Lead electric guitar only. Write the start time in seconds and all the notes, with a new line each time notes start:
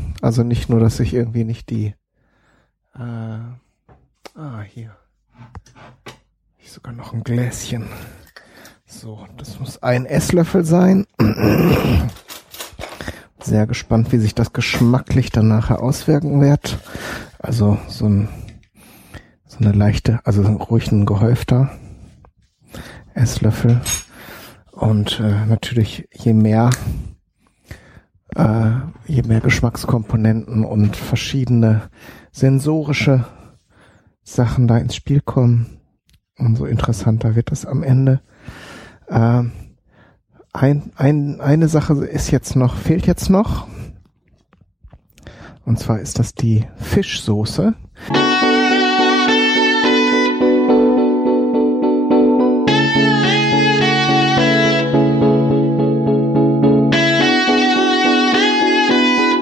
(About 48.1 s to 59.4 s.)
48.15 F#4
49.28 A4
49.85 B4
52.68 A4
53.10 G#4
53.24 G#4
53.82 F#4
54.39 E4
56.93 E4
57.22 F#4
58.34 G#4
58.91 B4